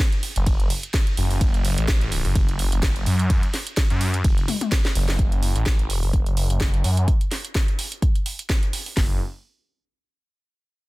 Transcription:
0.12 closed hi-hat soft
0.23 open hi-hat loud
0.36 0.68 F#1 loud
0.36 closed hi-hat medium
0.47 kick loud
0.47 closed hi-hat medium
0.47 ride medium
0.60 closed hi-hat soft
0.70 open hi-hat loud
0.83 closed hi-hat medium
0.94 kick loud
0.94 snare loud
0.94 closed hi-hat medium
0.94 ride medium
1.07 closed hi-hat soft
1.17 1.28 F#1 loud
1.17 open hi-hat loud
1.31 1.39 F#1 loud
1.31 open hi-hat medium
1.41 1.76 F#1 loud
1.41 kick loud
1.41 closed hi-hat medium
1.41 ride medium
1.54 closed hi-hat soft
1.65 open hi-hat loud
1.78 2.23 A1 loud
1.78 closed hi-hat medium
1.88 kick loud
1.88 snare loud
1.88 closed hi-hat medium
1.88 ride medium
2.01 closed hi-hat soft
2.12 open hi-hat loud
2.25 2.70 F#1 loud
2.25 open hi-hat medium
2.35 kick loud
2.35 closed hi-hat medium
2.35 ride medium
2.49 closed hi-hat soft
2.59 open hi-hat loud
2.72 3.05 F#1 loud
2.72 closed hi-hat medium
2.83 kick loud
2.83 snare loud
2.83 closed hi-hat medium
2.83 ride medium
2.96 closed hi-hat soft
3.06 3.41 F#2 loud
3.06 open hi-hat loud
3.19 closed hi-hat medium
3.30 kick loud
3.30 closed hi-hat medium
3.30 ride medium
3.43 closed hi-hat soft
3.54 snare soft
3.54 open hi-hat loud
3.67 closed hi-hat medium
3.77 kick loud
3.77 snare loud
3.77 closed hi-hat medium
3.77 ride medium
3.90 4.23 F#2 loud
3.90 closed hi-hat soft
4.01 open hi-hat loud
4.14 closed hi-hat medium
4.24 4.46 F#1 loud
4.24 kick loud
4.24 closed hi-hat medium
4.24 ride medium
4.38 closed hi-hat soft
4.48 open hi-hat loud
4.48 high tom medium
4.61 closed hi-hat medium
4.61 high tom medium
4.72 kick loud
4.72 snare loud
4.72 closed hi-hat medium
4.72 ride medium
4.85 snare medium
4.85 closed hi-hat soft
4.95 5.17 F#1 loud
4.95 open hi-hat loud
5.09 snare medium
5.09 open hi-hat medium
5.19 5.54 F#1 medium
5.19 kick loud
5.19 closed hi-hat medium
5.32 closed hi-hat soft
5.43 open hi-hat loud
5.56 6.01 A1 loud
5.56 closed hi-hat medium
5.66 kick loud
5.66 snare loud
5.66 closed hi-hat medium
5.79 closed hi-hat soft
5.90 open hi-hat loud
6.03 6.48 F#1 loud
6.03 open hi-hat medium
6.13 kick loud
6.13 closed hi-hat medium
6.26 closed hi-hat soft
6.37 open hi-hat loud
6.50 6.83 F#1 loud
6.50 closed hi-hat medium
6.61 kick loud
6.61 snare loud
6.61 closed hi-hat medium
6.74 closed hi-hat soft
6.84 7.06 F#2 loud
6.84 open hi-hat loud
6.97 closed hi-hat medium
7.08 kick loud
7.08 closed hi-hat medium
7.21 closed hi-hat soft
7.31 snare soft
7.31 open hi-hat loud
7.45 closed hi-hat medium
7.55 kick loud
7.55 snare loud
7.55 closed hi-hat medium
7.68 closed hi-hat soft
7.79 open hi-hat loud
7.92 closed hi-hat medium
8.02 kick loud
8.02 closed hi-hat medium
8.15 closed hi-hat soft
8.26 open hi-hat loud
8.39 closed hi-hat medium
8.50 kick loud
8.50 snare loud
8.50 closed hi-hat medium
8.63 closed hi-hat soft
8.73 open hi-hat loud
8.86 open hi-hat medium
8.97 9.19 F#1 medium
8.97 kick loud
8.97 snare loud
8.97 open hi-hat medium

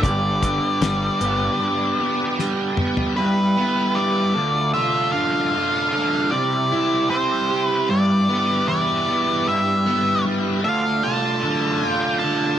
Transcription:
0.00 0.58 G1 medium
0.00 3.14 B3 medium
0.00 3.13 D4 medium
0.00 3.14 G4 medium
0.00 2.34 D5 medium
0.00 kick loud
0.00 closed hi-hat medium
0.05 2.00 G2 medium
0.43 2.40 D3 medium
0.43 kick medium
0.43 closed hi-hat medium
0.81 1.09 G1 medium
0.81 2.39 G3 medium
0.81 snare loud
0.81 closed hi-hat medium
1.21 1.48 G1 medium
1.21 1.99 B3 medium
1.21 closed hi-hat medium
1.60 3.17 D4 medium
2.00 2.78 B3 medium
2.39 3.18 G3 medium
2.39 snare medium
2.77 3.18 B3 medium
2.77 mid tom medium
2.97 floor tom medium
3.16 4.34 G2 medium
3.16 4.34 B3 medium
3.16 4.34 E4 medium
3.16 4.34 G4 medium
3.16 3.98 B4 medium
3.57 4.35 B3 medium
3.95 4.35 G3 medium
3.95 4.70 D5 medium
4.34 6.31 D2 medium
4.34 6.29 A3 medium
4.34 6.30 D4 medium
4.34 6.30 F4 medium
4.74 5.53 F4 medium
4.74 5.12 E5 medium
5.12 5.91 D3 medium
5.12 6.34 F5 loud
5.54 6.32 F4 medium
5.92 6.31 D3 medium
6.31 7.89 C3 medium
6.31 10.61 G3 medium
6.31 7.87 C4 medium
6.31 10.60 E4 medium
6.31 7.10 D5 loud
6.72 7.89 E4 medium
7.10 7.89 C4 medium
7.10 7.66 C5 medium
7.51 7.89 G4 medium
7.66 7.89 B4 medium
7.89 9.46 G2 medium
7.89 10.62 B3 medium
7.89 8.67 D5 medium
8.29 9.07 B3 medium
8.68 9.47 E4 medium
8.68 9.48 D5 medium
9.08 9.47 B3 medium
9.47 10.64 G2 medium
9.47 10.22 E5 medium
9.86 10.65 B3 medium
10.25 10.65 G3 medium
10.64 12.58 D2 medium
10.64 12.58 A3 medium
10.64 12.58 D4 medium
10.64 12.58 F4 medium
10.64 11.05 F5 loud
11.03 11.82 F4 medium
11.03 11.87 A5 loud
11.43 12.22 D3 medium
11.83 12.58 F4 medium
11.83 12.18 G5 loud
12.20 12.58 A5 loud
12.24 12.58 D3 medium

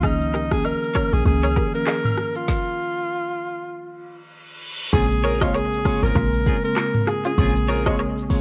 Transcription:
0.00 0.75 C#2 loud
0.00 0.27 D#3 loud
0.00 0.27 F3 medium
0.00 0.28 A#3 medium
0.00 0.28 C#4 loud
0.00 0.54 D#4 loud
0.00 0.14 G#4 loud
0.00 kick loud
0.00 high agogo medium
0.00 shaker medium
0.04 0.15 F4 medium
0.21 shaker medium
0.34 0.45 G4 medium
0.34 0.45 A#4 medium
0.34 shaker medium
0.51 0.92 D#3 medium
0.51 0.92 F3 medium
0.51 0.92 A#3 medium
0.51 0.92 C#4 medium
0.51 0.66 G#4 loud
0.51 kick loud
0.51 cross-stick loud
0.51 shaker soft
0.65 1.15 A#4 loud
0.65 high agogo medium
0.65 low woodblock medium
0.65 shaker medium
0.83 shaker medium
0.95 1.24 D#3 medium
0.95 1.24 F3 medium
0.95 1.24 A#3 medium
0.95 1.24 C#4 medium
0.95 1.06 A#4 medium
0.95 1.06 C#5 medium
0.95 kick loud
0.95 cross-stick medium
0.95 high agogo medium
0.95 shaker medium
1.13 1.22 A#1 medium
1.13 1.26 G#4 loud
1.13 shaker soft
1.25 1.61 C#2 loud
1.25 1.70 D#3 medium
1.25 1.70 F3 medium
1.25 1.70 A#3 medium
1.25 1.70 C#4 loud
1.25 1.71 G#4 loud
1.25 kick medium
1.25 shaker medium
1.43 1.52 A#4 medium
1.43 1.51 C#5 medium
1.43 high agogo medium
1.43 shaker medium
1.56 1.68 G4 medium
1.56 1.67 A#4 medium
1.56 kick loud
1.56 shaker medium
1.74 1.96 D#3 medium
1.74 1.96 F3 medium
1.74 1.96 A#3 medium
1.74 1.96 C#4 medium
1.74 2.37 A#4 loud
1.74 shaker medium
1.87 2.06 F4 medium
1.87 2.05 G#4 medium
1.87 cross-stick medium
1.87 clap medium
1.87 low woodblock medium
1.87 shaker medium
2.05 mid tom medium
2.05 high agogo medium
2.05 shaker medium
2.18 cross-stick medium
2.18 shaker medium
2.35 4.19 F4 loud
2.35 shaker soft
2.48 kick loud
2.48 snare medium
3.71 reverse cymbal medium
4.93 5.99 A#1 loud
4.93 5.17 C#3 loud
4.93 5.07 F3 loud
4.93 5.17 G#3 medium
4.93 5.17 A#3 medium
4.93 5.17 C4 loud
4.93 5.07 C#4 loud
4.93 5.07 G#4 loud
4.93 5.44 G#4 loud
4.93 kick loud
4.93 shaker medium
5.11 shaker medium
5.24 5.38 F3 medium
5.24 5.38 C#4 medium
5.24 5.38 A#4 loud
5.24 5.35 A#4 medium
5.24 5.34 C#5 medium
5.24 shaker medium
5.41 5.82 C#3 medium
5.41 5.82 G#3 medium
5.41 5.52 G#3 medium
5.41 5.82 A#3 medium
5.41 5.82 C4 medium
5.41 5.52 F4 medium
5.41 5.56 F4 medium
5.41 5.50 C5 medium
5.41 5.52 C#5 medium
5.41 5.49 D#5 medium
5.41 kick loud
5.41 cross-stick loud
5.41 shaker soft
5.54 6.05 G#4 loud
5.54 5.73 A#4 medium
5.54 5.73 C#5 medium
5.54 shaker medium
5.73 shaker medium
5.85 6.13 C#3 medium
5.85 5.99 G#3 medium
5.85 6.13 G#3 medium
5.85 6.14 A#3 medium
5.85 6.14 C4 medium
5.85 5.99 F4 medium
5.85 5.99 C#5 medium
5.85 kick loud
5.85 cross-stick loud
5.85 open hi-hat medium
5.85 shaker medium
6.03 6.12 G#1 medium
6.03 6.13 F3 medium
6.03 6.13 C#4 medium
6.03 6.13 A#4 loud
6.03 6.64 A#4 loud
6.03 shaker soft
6.15 6.51 A#1 loud
6.15 6.60 C#3 loud
6.15 6.60 G#3 medium
6.15 6.60 A#3 medium
6.15 6.60 C4 loud
6.15 6.34 F4 medium
6.15 6.34 A#4 medium
6.15 kick medium
6.15 shaker medium
6.33 shaker medium
6.46 6.57 F3 medium
6.46 6.57 C#4 medium
6.46 6.57 G#4 medium
6.46 kick loud
6.46 shaker medium
6.64 6.86 C#3 medium
6.64 6.86 G#3 medium
6.64 6.86 A#3 medium
6.64 6.86 C4 medium
6.64 7.09 A#4 loud
6.64 shaker medium
6.76 6.88 F4 medium
6.76 6.87 A#4 medium
6.76 cross-stick medium
6.76 clap medium
6.76 shaker medium
6.94 mid tom loud
6.94 shaker medium
7.07 7.19 F4 medium
7.07 7.18 G#4 medium
7.07 7.25 G#4 loud
7.07 cross-stick medium
7.07 shaker medium
7.24 7.33 C#4 medium
7.24 7.33 F4 medium
7.24 8.40 G#4 loud
7.24 shaker medium
7.38 8.40 A#1 loud
7.38 7.62 C#3 loud
7.38 7.52 F3 loud
7.38 7.62 G#3 medium
7.38 7.62 A#3 medium
7.38 7.62 C4 loud
7.38 7.52 C#4 loud
7.38 7.52 G#4 loud
7.38 kick loud
7.38 shaker medium
7.56 shaker medium
7.68 7.83 F3 loud
7.68 7.83 C#4 loud
7.68 7.83 A#4 loud
7.68 7.80 A#4 medium
7.68 7.79 C#5 medium
7.68 shaker medium
7.86 8.27 C#3 medium
7.86 8.27 G#3 medium
7.86 7.97 G#3 medium
7.86 8.27 A#3 medium
7.86 8.27 C4 medium
7.86 7.97 F4 medium
7.86 7.95 C5 medium
7.86 7.97 C#5 medium
7.86 7.94 D#5 medium
7.86 kick loud
7.86 cross-stick loud
7.86 shaker soft
7.99 8.18 A#4 medium
7.99 8.18 C#5 medium
7.99 shaker medium
8.18 shaker medium
8.30 8.40 C#3 medium
8.30 8.40 G#3 medium
8.30 8.40 A#3 medium
8.30 8.40 C4 medium
8.30 8.40 F4 medium
8.30 8.40 C#5 medium
8.30 kick loud
8.30 open hi-hat medium
8.30 shaker medium

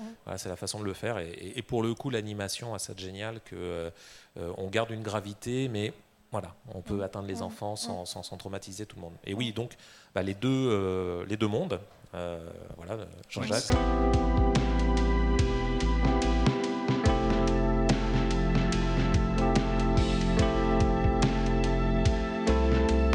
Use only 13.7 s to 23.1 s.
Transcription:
13.70 15.35 A1 medium
13.70 16.03 B3 medium
13.70 13.72 C4 medium
13.70 15.99 C4 medium
13.70 13.74 E4 medium
13.70 15.99 E4 medium
13.70 13.76 G4 medium
13.70 17.01 G4 medium
13.70 17.02 B5 medium
13.70 kick loud
13.70 ride medium
13.76 16.00 G4 loud
14.13 kick medium
14.13 ride medium
14.37 kick medium
14.55 snare loud
14.55 ride medium
14.79 ride soft
14.97 ride medium
15.39 15.76 E1 loud
15.39 kick loud
15.39 ride medium
15.80 16.18 A1 loud
15.80 ride medium
16.03 17.00 B3 medium
16.03 17.01 C4 medium
16.03 17.02 E4 medium
16.03 snare soft
16.08 17.03 G4 medium
16.22 16.44 A1 medium
16.22 ride medium
16.46 snare loud
16.64 ride medium
16.88 snare soft
17.04 18.69 F1 loud
17.04 23.15 F3 medium
17.04 19.31 A3 medium
17.04 19.32 C4 medium
17.04 19.33 E4 medium
17.04 23.15 E5 medium
17.04 23.15 A5 medium
17.04 kick loud
17.04 ride medium
17.09 19.34 G4 medium
17.30 snare soft
17.47 ride medium
17.89 snare loud
17.89 ride medium
18.14 snare soft
18.31 ride medium
18.55 snare soft
18.72 20.36 F1 loud
18.72 ride medium
18.97 snare soft
19.14 kick medium
19.14 ride medium
19.36 20.34 A3 medium
19.36 20.35 C4 medium
19.36 20.35 E4 medium
19.36 ride soft
19.41 20.36 G4 medium
19.55 snare loud
19.55 ride medium
19.80 ride soft
19.97 kick medium
19.97 open hi-hat medium
20.21 ride soft
20.37 22.02 F1 medium
20.37 22.43 A3 medium
20.37 22.44 C4 medium
20.37 22.45 E4 medium
20.37 kick loud
20.37 ride medium
20.42 22.45 G4 loud
20.80 kick medium
20.80 ride medium
21.04 kick medium
21.22 snare loud
21.22 ride medium
21.46 ride soft
21.64 ride medium
22.05 kick loud
22.05 ride medium
22.47 22.85 C2 medium
22.47 23.15 A3 medium
22.47 23.15 C4 medium
22.47 23.15 E4 medium
22.47 23.15 A4 loud
22.47 ride medium
22.72 snare soft
22.89 23.15 C2 medium
22.89 ride medium

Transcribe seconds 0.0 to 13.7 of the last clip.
Voilà, c'est la façon de le faire. Et, et- et pour le coup, l'animation a ça de génial que euh, euh, on garde une gravité, mais voilà, on peut Mhm. atteindre les Mhm. enfants sans, sans- sans traumatiser tout le monde. Et oui, donc bah, les deux, euh, les deux mondes, euh, voilà, Jean-Jacques.